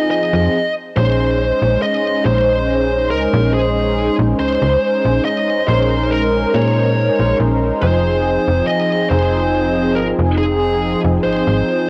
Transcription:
Already playing: analog polysynth F3 C4 D#4 G#4
0.11 lead electric guitar D#5
0.33 fm bass F2, analog polysynth F3 C4 D#4 G#4
0.95 fm bass A#1, analog polysynth G#3 C#4 D#4 C5, lead electric guitar C5
1.62 fm bass A#1
1.82 lead electric guitar D#5
2.24 fm bass A#1, analog polysynth G#3 C#4 D#4 C5, lead electric guitar C5
3.10 fm bass C#2, lead electric guitar A#4
3.33 fm bass A#1
3.54 lead electric guitar G#4
3.75 analog polysynth G#3 C#4 D#4 C5
4.19 fm bass A#1
4.38 fm bass C#2, analog polysynth G#3 C#4 D#4 C5, lead electric guitar C5
4.62 fm bass C#2
5.05 fm bass A#1
5.25 lead electric guitar D#5
5.66 fm bass A#1, analog polysynth G#3 C#4 D#4 A#4, lead electric guitar C5
6.11 lead electric guitar A#4
6.54 fm bass A#2, lead electric guitar C#5
7.18 fm bass A#1, analog polysynth G#3 C#4 D#4 C5
7.40 fm bass A#1
7.81 fm bass F1, analog polysynth F3 C4 D#4 G#4, lead electric guitar C5
8.48 fm bass F1
8.67 lead electric guitar D#5
9.09 fm bass F1, analog polysynth F3 C4 D#4 G#4, lead electric guitar C5
9.95 fm bass G#1, lead electric guitar A#4
10.19 fm bass F1
10.38 lead electric guitar G#4
10.61 analog polysynth F3 C4 D#4 G#4
11.04 fm bass F1
11.23 fm bass G#1, analog polysynth F3 C4 D#4 G#4, lead electric guitar C5
11.47 fm bass G#1

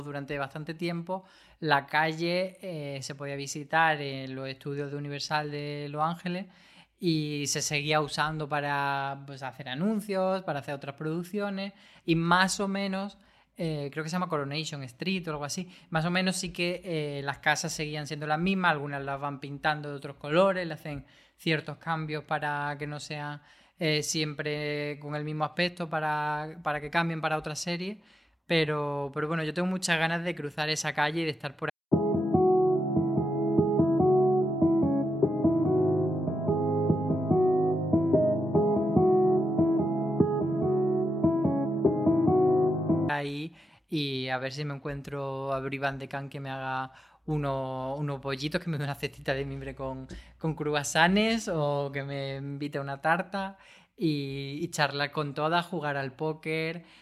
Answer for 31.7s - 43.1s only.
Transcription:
31.91 felt piano C#3 E3 G#3 E4, analog synth pad C#3 G#3 E4, steel-string acoustic guitar G#4
32.14 steel-string acoustic guitar E4
32.34 steel-string acoustic guitar F#4
32.96 steel-string acoustic guitar E4
33.17 steel-string acoustic guitar G#4
33.58 steel-string acoustic guitar G#4
33.79 steel-string acoustic guitar E4
34.00 steel-string acoustic guitar F#4
34.61 steel-string acoustic guitar E4
34.82 steel-string acoustic guitar C#4
35.22 analog synth pad G#2 D#3 C4, felt piano C3 D#3 G#3 D#4, steel-string acoustic guitar G#4
35.44 steel-string acoustic guitar E4
35.65 steel-string acoustic guitar F#4
36.27 steel-string acoustic guitar E4
36.48 steel-string acoustic guitar G#4
36.89 steel-string acoustic guitar G#4
37.10 steel-string acoustic guitar E4
37.31 steel-string acoustic guitar F#4
37.93 steel-string acoustic guitar E4
38.13 felt piano C3 D#3 G#3 D#4, steel-string acoustic guitar D#4
38.54 felt piano C#3 E3 G#3 E4, analog synth pad C#3 G#3 E4, steel-string acoustic guitar G#4
38.76 steel-string acoustic guitar E4
38.96 steel-string acoustic guitar F#4
39.58 steel-string acoustic guitar E4
39.79 steel-string acoustic guitar G#4
40.20 steel-string acoustic guitar G#4
40.41 steel-string acoustic guitar E4
40.62 steel-string acoustic guitar F#4
41.23 steel-string acoustic guitar E4
41.44 steel-string acoustic guitar C#4
41.84 analog synth pad G#2 D#3 C4, felt piano C3 D#3 G#3 D#4, steel-string acoustic guitar G#4
42.06 steel-string acoustic guitar E4
42.27 steel-string acoustic guitar F#4
42.89 steel-string acoustic guitar E4

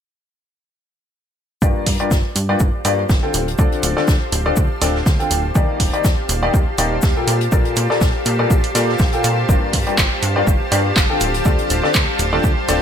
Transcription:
1.62 analog synth bass G1, grand piano G2 A#3 F4 G4 D5, ambient pad G4, kick, shaker
1.76 ambient pad C5 F5
1.86 analog synth bass G2, kick, open hi-hat
1.96 ambient pad A5, closed hi-hat
2.00 grand piano G2 A#3 F4 G4 D5
2.11 analog synth bass G1, kick, snare, shaker
2.36 analog synth bass G2, open hi-hat, shaker
2.49 grand piano G2 A#3 F4 G4 D5
2.60 analog synth bass G1, kick, shaker
2.85 analog synth bass G2, grand piano G2 A#3 F4 G4 D5, open hi-hat, shaker
3.09 analog synth bass G1, kick, snare, shaker
3.23 grand piano D3 C4 F4 A4 G5
3.34 analog synth bass D1, open hi-hat, shaker
3.48 closed hi-hat
3.58 analog synth bass D2, grand piano D3 C4 F4 A4 D5, kick, shaker
3.72 closed hi-hat
3.83 analog synth bass D1, open hi-hat, shaker
3.96 grand piano D3 C4 F4 A4 D5, snare
4.08 analog synth bass D2, kick, snare, shaker
4.32 analog synth bass D1, open hi-hat, shaker
4.46 grand piano D3 C4 F4 A4 D5
4.56 analog synth bass D2, kick, shaker
4.82 analog synth bass D1, grand piano D3 C4 F4 A4 D5, snare, open hi-hat, shaker
4.95 snare
5.06 analog synth bass D2, kick, snare, shaker
5.20 grand piano D3 C4 F4 A4 G5, closed hi-hat
5.31 analog synth bass D1, open hi-hat, shaker
5.55 analog synth bass D#2, grand piano D#3 A#3 D#4 G4 D5, kick, shaker
5.80 analog synth bass D#1, kick, open hi-hat
5.93 grand piano D#3 A#3 D#4 G4 D5, closed hi-hat
6.04 analog synth bass D#2, kick, snare, shaker
6.29 analog synth bass D#1, open hi-hat, shaker
6.43 grand piano D#3 A#3 D#4 G4 D5
6.54 analog synth bass D#2, kick, shaker
6.78 analog synth bass D#1, grand piano D#3 A#3 D#4 G4 D5, open hi-hat, shaker
7.02 analog synth bass D#2, kick, snare, shaker
7.16 grand piano A#2 A#3 F4 A4 G5
7.27 analog synth bass A#2, open hi-hat, shaker
7.41 closed hi-hat
7.52 analog synth bass A#1, grand piano A#2 A#3 F4 A4 D5, kick, shaker
7.65 closed hi-hat
7.76 analog synth bass A#2, open hi-hat, shaker
7.90 grand piano A#2 A#3 F4 A4 D5, snare
8.01 analog synth bass A#1, kick, snare, shaker
8.26 analog synth bass A#2, open hi-hat, shaker
8.39 grand piano A#2 A#3 F4 A4 D5
8.50 analog synth bass A#1, kick, shaker
8.64 open hi-hat
8.75 grand piano A#2 A#3 F4 A4 D5, analog synth bass A#2, snare, open hi-hat, shaker
8.89 snare
8.99 analog synth bass A#1, kick, snare, shaker
9.13 grand piano A#2 A#3 F4 A4 G5, closed hi-hat
9.24 analog synth bass A#2, open hi-hat, shaker
9.49 analog synth bass G1, grand piano G2 A#3 F4 G4 D5, kick, shaker
9.73 analog synth bass G2, kick, open hi-hat
9.87 grand piano G2 A#3 F4 G4 D5, closed hi-hat
9.98 analog synth bass G1, kick, snare, clap, shaker
10.22 analog synth bass G2, open hi-hat, shaker
10.36 grand piano G2 A#3 F4 G4 D5
10.47 analog synth bass G1, kick, shaker
10.72 grand piano G2 A#3 F4 G4 D5, analog synth bass G2, open hi-hat, shaker
10.96 analog synth bass G1, kick, snare, clap, shaker
11.10 grand piano D3 C4 F4 A4 G5
11.20 analog synth bass D1, open hi-hat, shaker
11.34 closed hi-hat
11.45 analog synth bass D2, grand piano D3 C4 F4 A4 D5, kick, shaker
11.59 closed hi-hat
11.70 analog synth bass D1, open hi-hat, shaker
11.83 grand piano D3 C4 F4 A4 D5, snare
11.94 analog synth bass D2, kick, snare, clap, shaker
12.19 analog synth bass D1, open hi-hat, shaker
12.33 grand piano D3 C4 F4 A4 D5
12.44 analog synth bass D2, kick, shaker
12.68 analog synth bass D1, grand piano D3 C4 F4 A4 D5, snare, open hi-hat, shaker

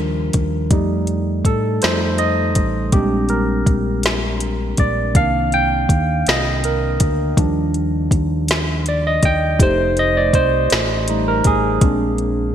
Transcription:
Already playing: fingered electric bass D#2, tine electric piano F3 G3 D4 A#4
0.33 fingered electric bass D#2, kick, closed hi-hat
0.71 fingered electric bass F2, tine electric piano G3 A3 D#4, kick, closed hi-hat
1.07 closed hi-hat
1.45 fingered electric bass A2, tine electric piano A4, kick, closed hi-hat
1.82 fingered electric bass F2, tine electric piano G3 A3 D#4 C5, snare, closed hi-hat
2.18 tine electric piano D#5, closed hi-hat
2.55 fingered electric bass A1, kick, closed hi-hat
2.92 fingered electric bass A#1, tine electric piano G3 G#3 C4 D4 G4, kick, closed hi-hat
3.29 tine electric piano A#4, closed hi-hat
3.66 fingered electric bass A#1, kick, closed hi-hat
4.03 snare, closed hi-hat
4.40 closed hi-hat
4.77 fingered electric bass A#1, tine electric piano D5, kick, closed hi-hat
5.15 fingered electric bass C2, tine electric piano D#3 A#3 D4 F5, kick, closed hi-hat
5.52 tine electric piano G5, closed hi-hat
5.89 fingered electric bass D#2, kick, closed hi-hat
6.27 fingered electric bass C2, tine electric piano D#5, snare, closed hi-hat
6.64 tine electric piano A#4, closed hi-hat
7.00 fingered electric bass D2, kick, closed hi-hat
7.37 fingered electric bass D#2, tine electric piano F3 G3 D4, kick, closed hi-hat
7.74 closed hi-hat
8.11 fingered electric bass D#2, kick, closed hi-hat
8.48 snare, closed hi-hat
8.86 tine electric piano D5, closed hi-hat
9.07 tine electric piano D#5
9.23 fingered electric bass D#2, tine electric piano G5, kick, closed hi-hat
9.59 fingered electric bass F1, tine electric piano A3 D#4 G4 C5, kick, closed hi-hat
9.97 tine electric piano D#5, closed hi-hat
10.17 tine electric piano D5
10.33 fingered electric bass C2, tine electric piano C5, kick, closed hi-hat
10.70 fingered electric bass A1, snare, closed hi-hat
11.08 tine electric piano G3 A3 D#4, closed hi-hat
11.28 tine electric piano A#4
11.44 fingered electric bass A1, tine electric piano G#4, kick, closed hi-hat
11.81 fingered electric bass A#1, tine electric piano G#3 C4 D4, kick, closed hi-hat
12.18 closed hi-hat

